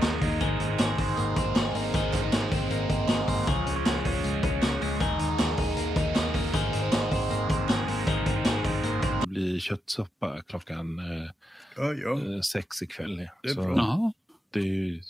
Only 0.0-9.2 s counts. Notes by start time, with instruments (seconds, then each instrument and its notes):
Already playing: overdriven electric guitar D#3 A#3 D#4 G#4, clean electric guitar D#3 A#3 D#4
0.02 fingered electric bass D#2, clean electric guitar G#4, snare, clap, hi-hat pedal, open hi-hat
0.21 fingered electric bass D#2, overdriven electric guitar D#3 A#3 D#4 G#4, clean electric guitar A#3, kick, hi-hat pedal, open hi-hat
0.40 fingered electric bass G#1, clean electric guitar D#3 G#4, overdriven electric guitar A#3 D#4 G#4 C5, kick, hi-hat pedal, open hi-hat
0.60 fingered electric bass G#1, clean electric guitar C4, hi-hat pedal, open hi-hat
0.69 overdriven electric guitar D#4 G#4 C5
0.79 fingered electric bass G#1, clean electric guitar G#4, snare, clap, hi-hat pedal, open hi-hat
0.98 fingered electric bass G#1, overdriven electric guitar A#3 D#4 G#4 C5, clean electric guitar C4, kick, hi-hat pedal, open hi-hat
1.17 fingered electric bass G#1, clean electric guitar A#3, hi-hat pedal, open hi-hat
1.36 fingered electric bass G#1, overdriven electric guitar A#3 D#4 G#4 C5, clean electric guitar C4, kick, hi-hat pedal, open hi-hat
1.56 fingered electric bass G#1, clean electric guitar G#4, snare, clap, hi-hat pedal, open hi-hat
1.74 fingered electric bass G#1, overdriven electric guitar G#3 A#3 D#4 G#4 C5, clean electric guitar A#3, hi-hat pedal, open hi-hat
1.93 fingered electric bass G#1, clean electric guitar D#3 G#4, overdriven electric guitar A#3 D#4 G#4 C5, kick, hi-hat pedal, open hi-hat
2.13 fingered electric bass G#1, clean electric guitar C4, kick, clap, hi-hat pedal, open hi-hat
2.22 overdriven electric guitar D#4 G#4 C5
2.32 fingered electric bass G#1, clean electric guitar G#4, snare, clap, hi-hat pedal, open hi-hat
2.51 fingered electric bass G#1, overdriven electric guitar A#3 D#4 G#4 C5, clean electric guitar C4, kick, hi-hat pedal, open hi-hat
2.70 fingered electric bass G#1, clean electric guitar A#3, hi-hat pedal, open hi-hat
2.89 fingered electric bass G#1, overdriven electric guitar A#3 D#4 G#4 C5, clean electric guitar C4, kick, hi-hat pedal, open hi-hat
3.08 fingered electric bass G#1, clean electric guitar G#4, snare, clap, hi-hat pedal, open hi-hat
3.27 fingered electric bass G#1, overdriven electric guitar G#3 A#3 D#4 G#4 C5, clean electric guitar A#3, kick, hi-hat pedal, open hi-hat
3.47 fingered electric bass C#2, clean electric guitar F3 G#4, overdriven electric guitar G#3 C#4 F4 C#5, kick, hi-hat pedal, open hi-hat
3.66 fingered electric bass C#2, clean electric guitar C#4, hi-hat pedal, open hi-hat
3.76 overdriven electric guitar G#3 C#4 F4 C#5
3.85 fingered electric bass C#2, clean electric guitar G#4, snare, clap, hi-hat pedal, open hi-hat
4.04 fingered electric bass C#2, overdriven electric guitar G#3 C#4 F4 C#5, clean electric guitar C#4, kick, hi-hat pedal, open hi-hat
4.24 fingered electric bass C#2, clean electric guitar G#3, hi-hat pedal, open hi-hat
4.43 fingered electric bass C#2, overdriven electric guitar G#3 C#4 F4 C#5, clean electric guitar C#4, kick, hi-hat pedal, open hi-hat
4.62 fingered electric bass C#2, clean electric guitar G#4, snare, clap, hi-hat pedal, open hi-hat
4.81 fingered electric bass C#2, overdriven electric guitar C#3 F3 G#3 C#4 F4 C#5, clean electric guitar G#3, hi-hat pedal, open hi-hat
5.00 fingered electric bass D#2, clean electric guitar D#3 G#4, overdriven electric guitar A#3 D#4 G#4 A#4, kick, hi-hat pedal, open hi-hat
5.19 fingered electric bass D#2, clean electric guitar D#4, hi-hat pedal, open hi-hat
5.29 overdriven electric guitar D#4 G#4 A#4
5.38 fingered electric bass D#2, clean electric guitar G#4, snare, clap, hi-hat pedal, open hi-hat
5.57 fingered electric bass D#2, overdriven electric guitar A#3 D#4 G#4 A#4, clean electric guitar D#4, kick, hi-hat pedal, open hi-hat
5.77 fingered electric bass D#2, clean electric guitar A#3, hi-hat pedal, open hi-hat
5.96 fingered electric bass D#2, overdriven electric guitar A#3 D#4 G#4 A#4, clean electric guitar D#4, kick, hi-hat pedal, open hi-hat
6.15 fingered electric bass D#2, clean electric guitar G#4, snare, clap, hi-hat pedal, open hi-hat
6.34 fingered electric bass D#2, overdriven electric guitar D#3 A#3 D#4 G#4 A#4, clean electric guitar A#3, kick, hi-hat pedal, open hi-hat
6.53 fingered electric bass G#1, clean electric guitar D#3 G#4, overdriven electric guitar A#3 D#4 G#4 C5, kick, hi-hat pedal, open hi-hat
6.73 fingered electric bass G#1, clean electric guitar C4, hi-hat pedal, open hi-hat
6.82 overdriven electric guitar D#4 G#4 C5
6.92 fingered electric bass G#1, clean electric guitar G#4, snare, clap, hi-hat pedal, open hi-hat
7.10 fingered electric bass G#1, overdriven electric guitar A#3 D#4 G#4 C5, clean electric guitar C4, kick, hi-hat pedal, open hi-hat
7.30 fingered electric bass G#1, clean electric guitar A#3, hi-hat pedal, open hi-hat
7.49 fingered electric bass G#1, overdriven electric guitar A#3 D#4 G#4 C5, clean electric guitar C4, kick, hi-hat pedal, open hi-hat
7.69 fingered electric bass G#1, clean electric guitar G#4, snare, clap, hi-hat pedal, open hi-hat
7.87 fingered electric bass G#1, overdriven electric guitar G#3 A#3 D#4 G#4 C5, clean electric guitar A#3, hi-hat pedal, open hi-hat
8.06 fingered electric bass G#1, clean electric guitar D#3 G#4, overdriven electric guitar A#3 D#4 G#4 C5, kick, hi-hat pedal, open hi-hat
8.26 fingered electric bass G#1, clean electric guitar C4, kick, hi-hat pedal, open hi-hat
8.36 overdriven electric guitar D#4 G#4 C5
8.45 fingered electric bass G#1, clean electric guitar G#4, snare, clap, hi-hat pedal, open hi-hat
8.64 fingered electric bass G#1, overdriven electric guitar A#3 D#4 G#4 C5, clean electric guitar C4, kick, hi-hat pedal, open hi-hat
8.83 fingered electric bass G#1, clean electric guitar A#3, hi-hat pedal, open hi-hat
9.02 fingered electric bass G#1, overdriven electric guitar A#3 D#4 G#4 C5, clean electric guitar C4, kick, hi-hat pedal, open hi-hat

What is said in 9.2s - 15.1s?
blir köttsoppa klockan eh, Ja, ja. eh, sex ikväll. ja. Det är Så bra. Det är ju